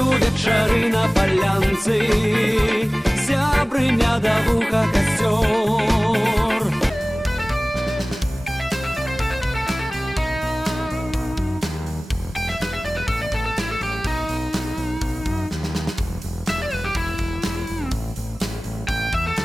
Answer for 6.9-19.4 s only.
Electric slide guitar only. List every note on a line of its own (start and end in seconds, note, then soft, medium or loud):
6.90 6.95 E5 loud
6.95 7.23 D5 loud
7.27 7.39 B4 medium
7.40 7.51 A4 medium
7.50 7.97 D5 medium
8.48 8.59 G5 medium
8.60 8.71 E5 medium
8.72 8.84 C5 medium
8.83 8.95 E5 medium
8.97 9.07 D5 medium
9.07 9.20 C5 medium
9.20 9.32 A4 medium
9.30 9.41 C5 medium
9.42 9.55 B4 medium
9.55 9.68 A4 medium
9.66 9.79 E4 medium
9.79 9.91 A4 medium
9.92 10.16 G4 medium
10.17 11.58 D#4 loud
12.36 12.47 G5 loud
12.49 12.60 E5 medium
12.62 12.72 B4 medium
12.73 12.84 E5 medium
12.85 12.96 D5 medium
12.97 13.08 B4 medium
13.08 13.20 A4 medium
13.22 13.32 D5 medium
13.34 13.45 A4 medium
13.46 13.57 A4 medium
13.59 13.69 E4 medium
13.71 13.81 A4 medium
13.83 14.05 G4 medium
14.07 15.47 D#4 loud
16.50 16.60 E5 medium
16.62 16.74 D5 medium
16.74 16.84 B4 medium
16.84 16.95 G4 medium
16.96 17.90 E4 loud
18.88 19.12 G5 loud
19.14 19.25 E5 loud
19.27 19.44 A4 medium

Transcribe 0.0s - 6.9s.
увечары на палянцы сябрымя да вуха касцёр